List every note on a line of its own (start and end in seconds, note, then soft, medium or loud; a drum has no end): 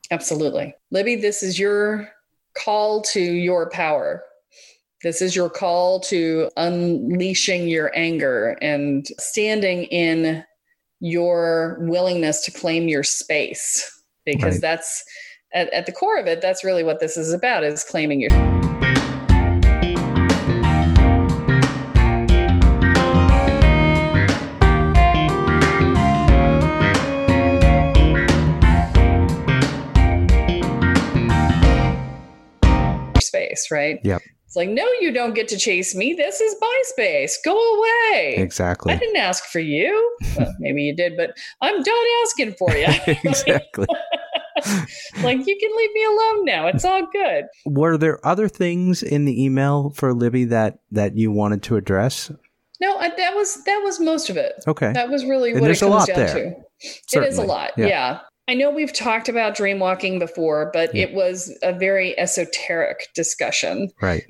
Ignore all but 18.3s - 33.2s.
18.30 18.57 F2 loud
18.30 19.21 C3 medium
18.30 19.21 D#3 medium
18.30 19.21 G3 medium
18.30 18.47 A#3 medium
18.30 19.21 A#3 medium
18.30 18.47 D#4 medium
18.30 18.47 G4 medium
18.30 18.46 A#4 medium
18.47 muted clean electric guitar stroke soft
18.62 muted clean electric guitar stroke medium
18.62 closed hi-hat medium
18.62 muted conga soft
18.62 high conga medium
18.81 18.94 C3 medium
18.81 18.93 A#3 soft
18.81 18.93 D#4 medium
18.81 18.92 G4 medium
18.81 18.92 A#4 medium
18.81 high conga medium
18.95 snare loud
18.95 clap medium
18.95 closed hi-hat loud
18.95 muted conga soft
19.15 muted clean electric guitar stroke medium
19.29 19.57 F2 loud
19.29 19.51 A#3 medium
19.29 19.49 D#4 medium
19.29 19.48 G4 medium
19.29 19.47 A#4 medium
19.29 kick medium
19.29 closed hi-hat medium
19.29 low conga medium
19.48 muted clean electric guitar stroke medium
19.62 19.80 A#3 loud
19.62 19.81 D#4 medium
19.62 19.81 G4 loud
19.62 19.82 A#4 medium
19.62 kick loud
19.62 closed hi-hat medium
19.82 19.94 F3 loud
19.95 20.64 C3 medium
19.95 20.64 D#3 medium
19.95 20.64 G3 medium
19.95 20.64 A#3 medium
19.95 muted clean electric guitar stroke soft
19.95 closed hi-hat medium
20.14 20.27 F2 medium
20.14 20.26 A#3 soft
20.14 20.26 D#4 soft
20.14 20.26 G4 medium
20.14 20.25 A#4 medium
20.29 muted clean electric guitar stroke soft
20.29 snare loud
20.29 clap medium
20.29 closed hi-hat loud
20.47 20.61 A#2 medium
20.47 muted clean electric guitar stroke medium
20.47 high conga medium
20.63 20.82 D#2 loud
20.63 20.80 A#3 medium
20.63 20.81 D#4 medium
20.63 20.81 G4 loud
20.63 20.81 A#4 loud
20.63 open hi-hat medium
20.63 muted conga soft
20.63 low conga medium
20.82 20.96 E2 medium
20.82 muted clean electric guitar stroke medium
20.95 21.24 F2 loud
20.95 21.88 C3 medium
20.95 21.88 D#3 medium
20.95 21.88 G3 medium
20.95 21.03 A3 medium
20.95 21.14 A#3 medium
20.95 21.14 D#4 medium
20.95 21.15 G4 medium
20.95 21.14 A#4 loud
20.95 kick loud
20.95 closed hi-hat medium
20.95 low conga medium
21.03 21.92 A#3 medium
21.15 muted clean electric guitar stroke soft
21.29 muted clean electric guitar stroke soft
21.29 closed hi-hat medium
21.29 high conga medium
21.48 21.60 C3 medium
21.48 21.60 A#3 medium
21.48 21.60 D#4 medium
21.48 21.59 G4 medium
21.48 21.59 A#4 medium
21.48 high conga medium
21.61 muted clean electric guitar stroke soft
21.61 snare loud
21.61 clap medium
21.61 closed hi-hat loud
21.61 muted conga soft
21.82 muted clean electric guitar stroke medium
21.95 22.24 A#2 medium
21.95 22.17 A#3 medium
21.95 22.15 D#4 medium
21.95 22.15 G4 medium
21.95 22.14 A#4 medium
21.95 kick medium
21.95 closed hi-hat medium
21.95 muted conga soft
21.95 low conga medium
22.15 muted clean electric guitar stroke soft
22.28 22.45 F3 loud
22.28 22.47 A#3 medium
22.28 22.47 D#4 medium
22.28 22.48 G4 medium
22.28 22.48 A#4 medium
22.28 kick medium
22.28 closed hi-hat medium
22.28 muted conga soft
22.48 22.60 F2 loud
22.61 23.30 C3 medium
22.61 23.30 D#3 medium
22.61 23.30 G3 medium
22.61 23.31 A#3 medium
22.61 muted clean electric guitar stroke soft
22.61 kick loud
22.61 closed hi-hat medium
22.61 muted conga soft
22.81 22.93 F2 medium
22.81 22.93 A#3 soft
22.81 22.93 D#4 medium
22.81 22.92 G4 medium
22.81 22.92 A#4 medium
22.95 23.11 F3 loud
22.95 23.07 G3 medium
22.95 23.07 C4 loud
22.95 23.30 C4 medium
22.95 23.07 D#4 medium
22.95 23.07 C5 loud
22.95 snare loud
22.95 clap loud
22.95 closed hi-hat medium
23.13 23.26 F2 medium
23.13 23.35 C4 loud
23.13 23.35 D#4 loud
23.13 23.35 A#4 loud
23.13 23.35 D#5 loud
23.13 muted clean electric guitar stroke soft
23.13 high conga medium
23.28 23.46 A#3 medium
23.28 23.61 C#4 medium
23.28 23.47 D#4 medium
23.28 23.47 G4 loud
23.28 23.46 A#4 loud
23.28 kick medium
23.28 open hi-hat medium
23.28 low conga medium
23.47 23.59 D2 medium
23.47 muted clean electric guitar stroke soft
23.61 23.90 D#2 loud
23.61 24.54 C#3 medium
23.61 24.54 F3 medium
23.61 23.80 G3 medium
23.61 24.54 G3 medium
23.61 23.69 A3 medium
23.61 23.80 C#4 medium
23.61 24.25 D#4 loud
23.61 23.80 F4 medium
23.61 23.79 A#4 medium
23.61 kick loud
23.61 closed hi-hat medium
23.61 muted conga soft
23.61 low conga medium
23.69 24.58 A#3 medium
23.80 muted clean electric guitar stroke soft
23.95 muted clean electric guitar stroke soft
23.95 closed hi-hat medium
23.95 high conga medium
24.13 24.26 G2 medium
24.13 24.25 G3 soft
24.13 24.25 C#4 medium
24.13 24.25 F4 medium
24.13 24.24 A#4 medium
24.13 high conga medium
24.27 snare loud
24.27 clap medium
24.27 closed hi-hat loud
24.27 muted conga soft
24.47 muted clean electric guitar stroke medium
24.61 24.90 D#2 loud
24.61 24.80 G3 medium
24.61 24.80 C#4 loud
24.61 24.80 F4 loud
24.61 24.93 G4 loud
24.61 24.79 A#4 loud
24.61 kick loud
24.61 closed hi-hat medium
24.61 muted conga soft
24.61 low conga medium
24.80 muted clean electric guitar stroke medium
24.94 25.13 G3 medium
24.94 25.13 C#4 medium
24.94 25.30 F4 loud
24.94 25.14 F4 loud
24.94 25.14 A#4 loud
24.94 kick medium
24.94 closed hi-hat medium
25.14 25.26 D#3 medium
25.28 25.97 C#3 medium
25.28 25.97 F3 medium
25.28 25.97 G3 medium
25.28 25.97 A#3 medium
25.28 25.96 G4 loud
25.28 muted clean electric guitar stroke soft
25.28 closed hi-hat medium
25.28 muted conga soft
25.47 25.59 D#2 loud
25.47 25.59 G3 soft
25.47 25.59 C#4 medium
25.47 25.58 F4 medium
25.47 25.58 A#4 medium
25.61 25.79 G3 medium
25.61 25.80 C#4 medium
25.61 25.80 F4 medium
25.61 25.79 A#4 medium
25.61 snare loud
25.61 clap medium
25.61 closed hi-hat loud
25.61 muted conga soft
25.79 25.93 F2 medium
25.79 muted clean electric guitar stroke soft
25.79 high conga medium
25.94 26.14 C#2 medium
25.94 26.08 G3 medium
25.94 26.09 C#4 medium
25.94 26.30 F4 medium
25.94 26.09 F4 medium
25.94 26.10 A#4 medium
25.94 open hi-hat medium
25.94 low conga medium
26.14 26.26 D2 medium
26.14 muted clean electric guitar stroke soft
26.28 26.56 D#2 loud
26.28 27.20 C#3 medium
26.28 27.20 F3 medium
26.28 26.46 G3 medium
26.28 27.21 G3 medium
26.28 27.21 A#3 medium
26.28 26.63 C#4 medium
26.28 26.46 C#4 medium
26.28 26.47 F4 medium
26.28 26.46 A#4 loud
26.28 kick loud
26.28 closed hi-hat medium
26.28 muted conga soft
26.28 low conga medium
26.47 muted clean electric guitar stroke soft
26.61 26.94 D#4 loud
26.61 muted clean electric guitar stroke soft
26.61 closed hi-hat medium
26.61 high conga medium
26.80 26.93 G2 loud
26.80 26.92 G3 medium
26.80 26.92 C#4 medium
26.80 26.92 F4 medium
26.80 26.91 A#4 medium
26.80 high conga medium
26.94 28.58 C#4 medium
26.94 snare loud
26.94 clap medium
26.94 closed hi-hat medium
26.94 muted conga soft
27.13 muted clean electric guitar stroke soft
27.28 27.56 F2 medium
27.28 27.46 G3 medium
27.28 27.46 C#4 loud
27.28 27.47 F4 medium
27.28 27.46 A#4 loud
27.28 closed hi-hat medium
27.28 muted conga soft
27.28 low conga medium
27.47 muted clean electric guitar stroke soft
27.61 27.77 D#2 medium
27.61 27.79 G3 loud
27.61 27.80 C#4 loud
27.61 27.80 F4 loud
27.61 27.80 A#4 loud
27.61 kick medium
27.61 closed hi-hat loud
27.61 muted conga soft
27.94 28.63 C#3 medium
27.94 28.11 D#3 loud
27.94 28.63 F3 medium
27.94 28.64 G3 medium
27.94 28.64 A#3 medium
27.94 muted clean electric guitar stroke soft
27.94 kick loud
27.94 closed hi-hat medium
27.94 muted conga soft
28.14 28.26 G3 medium
28.14 28.25 C#4 medium
28.14 28.25 F4 medium
28.14 28.25 A#4 medium
28.28 28.44 D#2 medium
28.28 snare loud
28.28 clap loud
28.28 closed hi-hat medium
28.47 muted clean electric guitar stroke soft
28.47 high conga medium
28.62 28.78 E2 loud
28.62 28.83 G3 loud
28.62 28.80 C#4 medium
28.62 28.80 F4 loud
28.62 28.79 A#4 loud
28.62 kick medium
28.62 open hi-hat medium
28.62 muted conga soft
28.62 low conga medium
28.80 muted clean electric guitar stroke medium
28.94 29.23 F2 loud
28.94 29.87 C3 medium
28.94 29.87 D#3 medium
28.94 29.87 G3 medium
28.94 29.13 A#3 loud
28.94 29.88 A#3 medium
28.94 29.13 D#4 medium
28.94 29.13 G4 loud
28.94 29.13 A#4 loud
28.94 kick loud
28.94 closed hi-hat medium
28.94 low conga medium
29.14 muted clean electric guitar stroke medium
29.28 muted clean electric guitar stroke medium
29.28 closed hi-hat medium
29.28 muted conga soft
29.28 high conga medium
29.47 29.60 C3 medium
29.47 29.59 A#3 medium
29.47 29.59 D#4 medium
29.47 29.58 G4 medium
29.47 29.58 A#4 medium
29.47 high conga medium
29.61 snare loud
29.61 clap medium
29.61 closed hi-hat loud
29.61 muted conga soft
29.80 muted clean electric guitar stroke medium
29.95 30.23 F2 loud
29.95 30.13 A#3 medium
29.95 30.13 D#4 medium
29.95 30.14 G4 medium
29.95 30.13 A#4 medium
29.95 kick loud
29.95 closed hi-hat medium
29.95 muted conga soft
29.95 low conga medium
30.14 muted clean electric guitar stroke soft
30.28 30.47 A#3 medium
30.28 30.47 D#4 medium
30.28 30.47 G4 medium
30.28 30.48 A#4 loud
30.28 kick medium
30.28 closed hi-hat medium
30.28 muted conga soft
30.48 30.60 F3 loud
30.61 31.30 C3 medium
30.61 31.31 D#3 medium
30.61 31.31 G3 medium
30.61 31.31 A#3 medium
30.61 muted clean electric guitar stroke soft
30.61 closed hi-hat medium
30.81 30.94 F2 medium
30.81 30.93 A#3 medium
30.81 30.92 D#4 medium
30.81 30.92 G4 medium
30.81 30.92 A#4 medium
30.96 snare loud
30.96 clap loud
30.96 closed hi-hat loud
30.96 muted conga soft
31.14 31.27 A#2 medium
31.14 muted clean electric guitar stroke soft
31.14 high conga medium
31.28 31.46 D#2 loud
31.28 31.47 A#3 medium
31.28 31.47 D#4 medium
31.28 31.47 G4 loud
31.28 31.46 A#4 loud
31.28 open hi-hat medium
31.28 muted conga soft
31.28 low conga medium
31.47 31.61 E2 loud
31.47 muted clean electric guitar stroke soft
31.62 31.86 F1 loud
31.62 31.86 C3 loud
31.62 31.86 D#3 loud
31.62 31.86 G3 medium
31.62 31.86 A#3 loud
31.62 31.80 C4 loud
31.62 31.80 D#4 medium
31.62 31.86 D#4 loud
31.62 31.87 G4 loud
31.62 31.80 A#4 loud
31.62 31.87 A#4 loud
31.62 31.80 D#5 medium
31.62 kick loud
31.62 snare loud
31.62 crash medium
32.62 32.87 F1 loud
32.62 32.86 C3 loud
32.62 32.86 D#3 loud
32.62 32.87 G3 loud
32.62 32.86 A#3 loud
32.62 32.87 A#3 loud
32.62 32.81 C4 medium
32.62 32.87 D#4 loud
32.62 32.81 D#4 medium
32.62 32.87 G4 loud
32.62 32.81 A#4 medium
32.62 32.87 A#4 loud
32.62 32.81 D#5 loud
32.62 kick loud
32.62 snare loud
33.14 33.20 F1 loud
33.14 33.20 C3 loud
33.14 33.20 D#3 loud
33.14 33.20 G3 loud
33.14 33.20 A#3 loud
33.14 33.20 C4 loud
33.14 33.20 D#4 medium
33.14 33.20 G4 loud
33.14 33.20 A#4 medium
33.14 33.20 A#4 loud
33.14 33.20 D#5 medium
33.14 kick loud
33.14 snare loud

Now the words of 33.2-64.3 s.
space right? Yep. it's like no you don't get to chase me. This is my space. Go away. Exactly. I didn't ask for you well, maybe you did but i'm done asking for you exactly. like you can leave me alone now it's all good Were there other things in the email for Libby that that you wanted to address? no I, that was that was most of it Okay. that was really And what it a comes lot down there. to it is a lot Yeah. yeah. i know we've talked about dream walking before but Yeah. it was a very esoteric discussion Right.